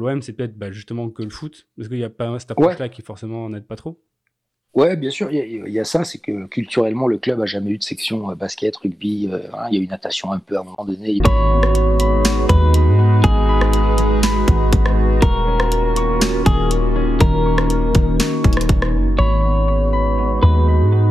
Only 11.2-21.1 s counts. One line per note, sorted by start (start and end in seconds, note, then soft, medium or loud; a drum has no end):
11.20 11.30 D#3 medium
11.20 13.41 C#4 medium
11.20 19.15 F#4 medium
11.20 11.52 C#6 loud
11.25 12.45 G#1 loud
11.25 15.18 G#3 medium
11.25 15.18 D#4 medium
11.25 13.22 G#4 medium
11.25 15.18 B4 medium
11.25 12.45 C#5 loud
11.25 11.99 B5 loud
11.25 kick loud
11.25 closed hi-hat medium
11.50 12.24 B3 medium
11.63 cross-stick medium
11.75 closed hi-hat medium
11.99 12.74 B5 loud
11.99 closed hi-hat medium
12.25 12.98 B3 medium
12.25 snare loud
12.25 closed hi-hat medium
12.49 12.88 D#2 loud
12.49 13.22 G#3 medium
12.49 12.73 B4 medium
12.49 kick loud
12.49 closed hi-hat medium
12.74 13.48 B5 medium
12.74 closed hi-hat medium
12.87 13.22 G#2 loud
12.99 14.48 B3 medium
13.23 14.44 G#1 loud
13.23 13.98 G#3 medium
13.23 14.19 G#4 loud
13.23 15.20 G#4 medium
13.23 kick loud
13.23 closed hi-hat medium
13.49 14.23 B5 loud
13.61 cross-stick medium
13.73 closed hi-hat medium
13.98 15.27 G#3 medium
13.98 closed hi-hat medium
14.23 15.58 B5 loud
14.23 snare loud
14.23 closed hi-hat medium
14.48 14.72 G#1 loud
14.48 17.59 B3 medium
14.48 kick loud
14.48 closed hi-hat medium
14.73 15.20 G#1 loud
14.73 kick loud
14.73 closed hi-hat medium
14.86 cross-stick medium
15.22 16.42 D#1 loud
15.22 19.15 D#3 medium
15.22 19.15 A#3 medium
15.22 19.15 C#4 medium
15.22 17.19 F4 medium
15.22 16.42 A#4 loud
15.22 15.96 C#6 loud
15.22 kick loud
15.22 closed hi-hat medium
15.47 16.21 C#4 medium
15.60 cross-stick loud
15.72 closed hi-hat medium
15.96 16.71 C#6 loud
15.96 closed hi-hat medium
16.21 16.95 C#4 medium
16.21 snare loud
16.21 closed hi-hat medium
16.46 17.17 D#1 loud
16.46 17.19 D#3 medium
16.46 16.70 G#4 medium
16.46 kick medium
16.46 closed hi-hat medium
16.71 17.45 C#6 loud
16.71 closed hi-hat medium
16.96 18.44 C#4 medium
17.20 17.92 D#1 loud
17.20 17.93 D#3 medium
17.20 19.17 D#4 medium
17.20 18.16 A#4 loud
17.20 kick loud
17.20 closed hi-hat medium
17.45 18.19 C#6 medium
17.58 cross-stick loud
17.70 closed hi-hat medium
17.95 18.19 D#1 loud
17.95 19.24 D#3 medium
17.95 kick medium
17.95 closed hi-hat medium
18.19 19.46 C#6 loud
18.19 snare loud
18.19 closed hi-hat medium
18.44 18.68 D#1 loud
18.44 21.10 C#4 medium
18.44 kick medium
18.44 closed hi-hat soft
18.53 closed hi-hat medium
18.57 cross-stick medium
18.57 closed hi-hat medium
18.69 18.96 D#1 loud
18.69 kick loud
18.69 closed hi-hat medium
18.82 cross-stick medium
18.94 19.18 F#1 loud
19.19 20.39 G#1 loud
19.19 21.10 G#3 medium
19.19 21.10 D#4 medium
19.19 21.10 F#4 medium
19.19 21.10 G#4 medium
19.19 21.10 B4 medium
19.19 20.39 C#5 loud
19.19 19.92 B5 loud
19.44 20.18 B3 medium
19.93 20.68 B5 medium
20.18 20.92 B3 medium
20.43 20.81 D#2 loud
20.43 21.10 G#3 medium
20.43 20.66 B4 medium
20.68 21.10 B5 medium
20.80 21.10 G#2 loud
20.92 21.10 B3 medium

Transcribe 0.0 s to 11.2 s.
l'OM c'est peut-être bah, justement que le foot parce qu'il y a pas cette approche là ouais. qui forcément n'aide pas trop? Ouais, bien sûr, il y, y, a ça, c'est que culturellement, le club a jamais eu de section euh, basket, rugby. Euh, hein, il y a eu natation un peu à un moment donné, il y